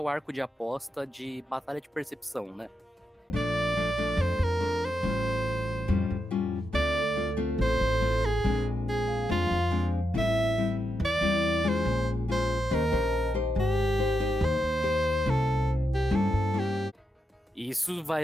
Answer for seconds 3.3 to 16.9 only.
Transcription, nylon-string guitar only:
\new Staff \with { instrumentName = "Nylon-string guitar" } { \time 4/4 \key bes \lydian \tempo 4 = 141 << { <f a d'>4 <f a d'>8 <f a d'>4. <f a d'>8 r8 | <g cis' eis'>2 <g cis' eis'>8 r8 <g cis' eis'>8 r8 | <a c' f'>8 r8 <a c' f'>8 <a c' f'>4. <a c' f'>8 r8 | <aes c' d'>2 <aes c' d'>8 r8 <aes c' d'>8 r8 |
<g c' e'>4 <g c' e'>4 r8 <g c' e'>4 <aes des' f'>8~ | <aes des' f'>4 <aes des' f'>8 r8 <des' g' c''>8 <des' g' c''>4 <ees' g' c''>8~ | <ees' g' c''>4 <ees' g' c''>8 <ees' g' c''>4. <ees' g' c''>4 | <bes des' e'>4. r8 <bes des' e'>4 <bes des' e'>4 | } \\ { bes,2 f,2 | a,2 a,2 | d2 a,2 | bes,2 f2 |
a,2 e2 | bes,2 ees2 | aes2 ees2 | c2 g2 | } >> }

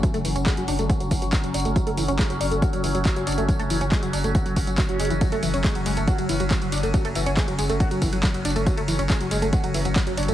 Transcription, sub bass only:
\new Staff \with { instrumentName = "Sub bass" } { \clef bass \time 4/4 \key fis \minor \tempo 4 = 139 r16 fis,,16 fis,,16 fis,,16 r16 fis,,16 fis,,16 fis,,16 r16 fis,,16 fis,,16 fis,,16 r16 fis,,16 fis,,16 fis,,16 | r16 fis,,16 fis,,16 fis,,16 r16 fis,,16 fis,,16 fis,,16 r16 fis,,16 fis,,16 fis,,16 r16 fis,,16 fis,,16 fis,,16 | r16 fis,,16 fis,,16 fis,,16 r16 fis,,16 fis,,16 fis,,16 r16 fis,,16 fis,,16 fis,,16 r16 fis,,16 fis,,16 fis,,16 | r16 fis,,16 fis,,16 fis,,16 r16 fis,,16 fis,,16 fis,,16 r16 fis,,16 fis,,16 fis,,16 r16 fis,,16 fis,,16 fis,,16 |
r16 fis,,16 fis,,16 fis,,16 r16 fis,,16 fis,,16 fis,,16 r16 fis,,16 fis,,16 fis,,16 r16 fis,,16 fis,,16 fis,,16 | r16 fis,,16 fis,,16 fis,,16 r16 fis,,16 fis,,16 fis,,16 r16 fis,,16 fis,,16 fis,,16 r16 fis,,16 fis,,16 fis,,16 | }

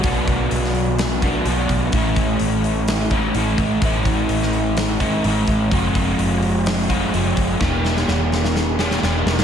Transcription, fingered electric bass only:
\new Staff \with { instrumentName = "Fingered electric bass" } { \clef bass \time 4/4 \key a \major \tempo 4 = 127 b,,4 b,,2 b,,8 b,,8 | a,,4 a,,2 a,,8 a,,8 | a,,4 a,,2 a,,8 a,,8 | fis,,4 fis,,2 fis,,8 fis,,8 |
e,,4 e,,2 e,,8 e,,8 | }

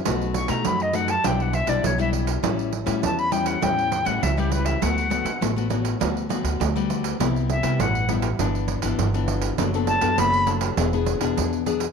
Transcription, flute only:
\new Staff \with { instrumentName = "Flute" } { \time 4/4 \key g \lydian \tempo 4 = 101 r8 cis'''16 bes''16 b''16 dis''16 fis''16 a''16 g''16 fis''16 e''16 d''16 cis''16 e''16 r8 | r4 a''16 b''16 g''16 fis''16 g''8. fis''16 e''16 g'16 b'16 e''16 | fis''4 r2. | r8 e''8 fis''8 r2 r8 |
r8 a''8 b''8 r2 r8 | }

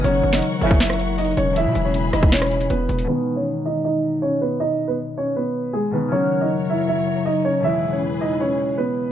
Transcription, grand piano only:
\new Staff \with { instrumentName = "Grand piano" } { \time 4/4 \key gis \minor \tempo 4 = 158 <cis' cis''>8. <dis' dis''>16 r8 <e' e''>8 <e' e''>4 <dis' dis''>8 <cis' cis''>8 | <e' e''>8. <cis' cis''>16 r8 <dis' dis''>8 <cis' cis''>4 <b b'>4 | <b b'>8. <cis' cis''>16 r8 <dis' dis''>8 <dis' dis''>4 <cis' cis''>8 <b b'>8 | <dis' dis''>8. <b b'>16 r8 <cis' cis''>8 <b b'>4 <gis gis'>8 <b b'>8 |
<cis' cis''>8. <dis' dis''>16 r8 <e' e''>8 <e' e''>4 <dis' dis''>8 <cis' cis''>8 | <e' e''>8. <cis' cis''>16 r8 <dis' dis''>8 <cis' cis''>4 <b b'>4 | }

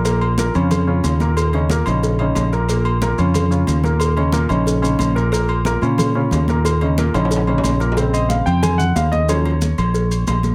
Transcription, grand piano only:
<<
  \new Staff \with { instrumentName = "Grand piano" } { \time 4/4 \key bes \minor \tempo 4 = 182 <bes, bes bes'>4 <bes, bes bes'>8 <des des' f'>4 <des des' f'>4 <bes, bes bes'>8~ | <bes, bes bes'>8 <des des' ees'>8 <bes, bes bes'>8 <des des' ees'>4 <des des' ees'>4 <bes, bes bes'>8 | <bes, bes bes'>4 <bes, bes bes'>8 <des des' f'>4 <des des' f'>4 <bes, bes bes'>8~ | <bes, bes bes'>8 <des des' ees'>8 <bes, bes bes'>8 <des des' ees'>4 <des des' ees'>4 <bes, bes bes'>8 |
<bes, bes bes'>4 <bes, bes bes'>8 <des des' f'>4 <des des' f'>4 <bes, bes bes'>8~ | <bes, bes bes'>8 <des des' ees'>8 <bes, bes bes'>8 <des des' ees'>4 <des des' ees'>4 <bes, bes bes'>8 | r8 ees''8 f''8 g''8 aes''8 ges''8 f''8 ees''8 | des''2. r4 | }
  \new Staff \with { instrumentName = "Grand piano" } { \clef bass \time 4/4 \key bes \minor r1 | r1 | r1 | r1 |
r1 | r1 | <des aes c'>1 | <f ges des'>8 r2. r8 | }
>>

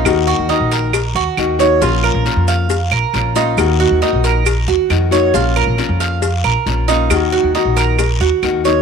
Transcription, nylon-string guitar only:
\new Staff \with { instrumentName = "Nylon-string guitar" } { \time 4/4 \key ees \dorian \tempo 4 = 136 <ees bes ees' ges'>4 <ees bes ees' ges'>4 r4 <ees bes ees' ges'>8 <bes ees' ges'>8 | <f bes des' f'>4 <f bes des' f'>4 r4 <f bes des' f'>8 <bes des' f'>8 | <ees bes ees' ges'>4 <ees bes ees' ges'>4 r4 <ees bes ees' ges'>8 <bes ees' ges'>8 | <f bes des' f'>4 <f bes des' f'>4 r4 <f bes des' f'>8 <bes des' f'>8 |
<ees bes ees' ges'>4 <ees bes ees' ges'>4 r4 <ees bes ees' ges'>8 <bes ees' ges'>8 | }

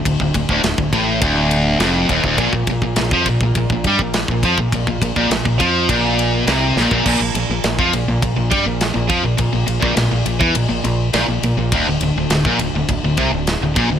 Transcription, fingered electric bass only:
\new Staff \with { instrumentName = "Fingered electric bass" } { \clef bass \time 4/4 \key bes \lydian \tempo 4 = 103 d,,16 d,,16 d,,16 d,,16 d,,16 d,,16 a,,8 d,,4 f,,8 ees,,16 d,,16 | bes,,16 bes,,16 bes,,16 bes,,16 bes,,16 f,16 bes,,16 bes,,16 bes,,16 bes,,16 g,16 bes,,8 bes,,16 f,16 bes,,16 | bes,,16 bes,,16 bes,,16 bes,,16 bes,,16 bes,,16 f,8 bes,,4 c,8 bes,,16 bes,,16 | bes,,16 bes,,16 bes,,16 bes,,16 bes,,16 f,16 bes,,16 bes,,16 bes,,16 bes,,16 g,16 bes,,8 bes,,16 f,16 bes,,16 |
bes,,16 bes,,16 bes,,16 bes,,16 bes,,16 bes,,16 bes,,16 e,16 bes,,16 bes,,16 bes,,8 bes,,16 bes,,16 bes,,16 bes,,16 | d,,16 d,,16 d,,16 d,,16 d,,16 bes,,16 d,,16 d,,16 d,,16 d,,16 c,16 d,,8 d,,16 bes,,16 d,,16 | }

